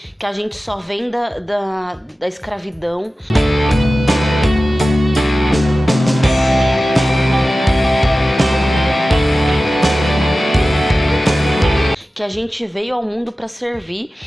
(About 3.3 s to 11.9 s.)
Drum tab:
CC |----------------|x---------------|----------------|
HH |x-x-x-x-x-x-----|----o---o---o---|o---o---o---o---|
SD |----o-------o-oo|----o-------o---|----o-------o---|
BD |o-o---o---------|o-------o-o-----|o-------o-o---o-|